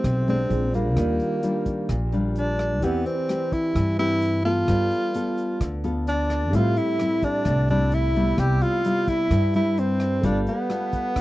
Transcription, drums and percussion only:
0.04 kick medium
0.04 cross-stick medium
0.04 closed hi-hat soft
0.28 closed hi-hat soft
0.50 closed hi-hat soft
0.74 closed hi-hat soft
0.97 kick medium
0.97 cross-stick medium
0.97 closed hi-hat soft
1.20 closed hi-hat soft
1.43 closed hi-hat soft
1.66 kick medium
1.66 closed hi-hat soft
1.89 kick medium
1.89 cross-stick medium
1.89 closed hi-hat soft
2.12 closed hi-hat soft
2.36 closed hi-hat soft
2.59 cross-stick medium
2.59 closed hi-hat soft
2.82 kick medium
2.82 closed hi-hat soft
3.06 closed hi-hat soft
3.29 cross-stick medium
3.29 closed hi-hat soft
3.52 kick medium
3.52 closed hi-hat soft
3.75 kick medium
3.75 cross-stick medium
3.75 closed hi-hat soft
3.99 closed hi-hat soft
4.22 closed hi-hat soft
4.45 closed hi-hat soft
4.68 kick medium
4.68 cross-stick medium
4.68 closed hi-hat soft
4.91 closed hi-hat soft
5.14 closed hi-hat soft
5.38 closed hi-hat soft
5.61 kick medium
5.61 cross-stick medium
5.61 closed hi-hat soft
5.84 closed hi-hat soft
6.07 closed hi-hat soft
6.30 cross-stick medium
6.30 closed hi-hat soft
6.53 kick medium
6.53 closed hi-hat soft
6.77 closed hi-hat soft
6.99 cross-stick medium
6.99 closed hi-hat soft
7.22 kick medium
7.22 closed hi-hat soft
7.45 kick medium
7.45 cross-stick medium
7.45 closed hi-hat soft
7.69 closed hi-hat soft
7.92 closed hi-hat soft
8.15 closed hi-hat soft
8.38 kick medium
8.38 cross-stick medium
8.38 closed hi-hat soft
8.61 closed hi-hat soft
8.84 closed hi-hat soft
9.08 kick medium
9.08 closed hi-hat soft
9.31 kick medium
9.31 cross-stick medium
9.31 closed hi-hat soft
9.54 closed hi-hat soft
9.78 closed hi-hat soft
10.00 cross-stick medium
10.00 closed hi-hat soft
10.23 kick medium
10.23 closed hi-hat soft
10.47 closed hi-hat soft
10.70 cross-stick medium
10.70 closed hi-hat soft
10.93 kick medium
10.93 closed hi-hat soft
11.16 kick medium
11.16 cross-stick medium
11.16 closed hi-hat soft

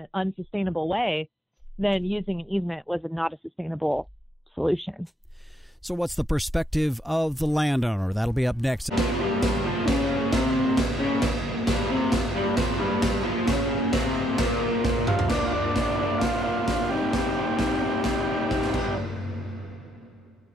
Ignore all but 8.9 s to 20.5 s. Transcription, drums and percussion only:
8.98 kick loud
8.98 snare loud
8.98 crash medium
9.42 kick loud
9.42 snare loud
9.42 crash medium
9.88 kick loud
9.88 snare loud
9.88 crash medium
10.33 kick loud
10.33 snare loud
10.33 crash medium
10.77 kick loud
10.77 snare loud
10.77 crash medium
11.22 kick loud
11.22 snare loud
11.22 crash medium
11.67 kick loud
11.67 snare loud
11.67 crash medium
12.12 kick loud
12.12 snare loud
12.12 crash medium
12.57 kick loud
12.57 snare loud
12.57 crash medium
13.02 kick loud
13.02 snare loud
13.02 crash medium
13.48 kick loud
13.48 snare loud
13.48 crash medium
13.93 kick loud
13.93 snare loud
13.93 crash medium
14.38 kick loud
14.38 snare loud
14.38 crash medium
14.84 kick loud
14.84 snare medium
15.07 mid tom loud
15.19 floor tom loud
15.30 kick loud
15.30 snare loud
15.30 crash loud
15.76 kick loud
15.76 snare loud
15.76 open hi-hat medium
16.21 kick loud
16.21 snare loud
16.21 open hi-hat medium
16.68 kick loud
16.68 snare loud
16.68 open hi-hat medium
17.13 kick loud
17.13 snare loud
17.13 open hi-hat soft
17.59 kick loud
17.59 snare loud
17.59 open hi-hat soft
18.04 kick loud
18.04 snare loud
18.04 open hi-hat medium
18.50 kick loud
18.50 snare medium
18.62 snare medium
18.74 kick medium
18.74 crash medium

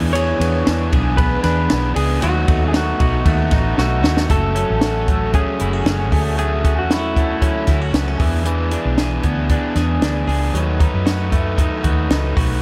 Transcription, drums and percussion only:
0.15 hi-hat pedal medium
0.15 ride medium
0.41 ride medium
0.67 snare loud
0.67 ride medium
0.93 kick medium
0.93 ride medium
1.18 kick loud
1.18 ride medium
1.44 snare soft
1.44 ride medium
1.70 snare loud
1.70 ride medium
1.96 open hi-hat medium
1.96 ride medium
2.22 hi-hat pedal medium
2.22 ride medium
2.48 kick loud
2.48 ride medium
2.74 snare loud
2.74 ride medium
3.00 kick medium
3.00 ride medium
3.26 kick medium
3.26 ride medium
3.51 kick medium
3.51 snare soft
3.51 ride medium
3.78 snare medium
4.04 snare loud
4.17 snare loud
4.30 kick loud
4.30 closed hi-hat medium
4.56 closed hi-hat medium
4.81 snare loud
4.81 closed hi-hat medium
5.08 kick medium
5.08 closed hi-hat medium
5.34 kick medium
5.34 closed hi-hat medium
5.59 closed hi-hat medium
5.86 snare loud
5.86 closed hi-hat medium
6.12 kick loud
6.12 open hi-hat medium
6.38 closed hi-hat medium
6.65 kick loud
6.65 closed hi-hat medium
6.91 snare loud
6.91 closed hi-hat medium
7.17 kick medium
7.17 closed hi-hat medium
7.42 kick medium
7.42 closed hi-hat medium
7.67 kick medium
7.67 snare soft
7.67 closed hi-hat medium
7.94 snare loud
7.94 closed hi-hat medium
8.19 kick loud
8.19 open hi-hat medium
8.45 closed hi-hat medium
8.71 closed hi-hat medium
8.98 snare loud
8.98 closed hi-hat medium
9.23 kick medium
9.23 closed hi-hat medium
9.49 kick medium
9.49 closed hi-hat medium
9.75 snare soft
9.75 closed hi-hat medium
10.02 snare loud
10.02 closed hi-hat medium
10.29 open hi-hat medium
10.55 closed hi-hat medium
10.80 kick loud
10.80 closed hi-hat medium
11.07 snare loud
11.07 closed hi-hat medium
11.32 kick medium
11.32 closed hi-hat medium
11.58 kick medium
11.58 closed hi-hat medium
11.84 kick medium
11.84 closed hi-hat medium
12.10 snare loud
12.10 closed hi-hat medium
12.37 kick medium
12.37 open hi-hat medium

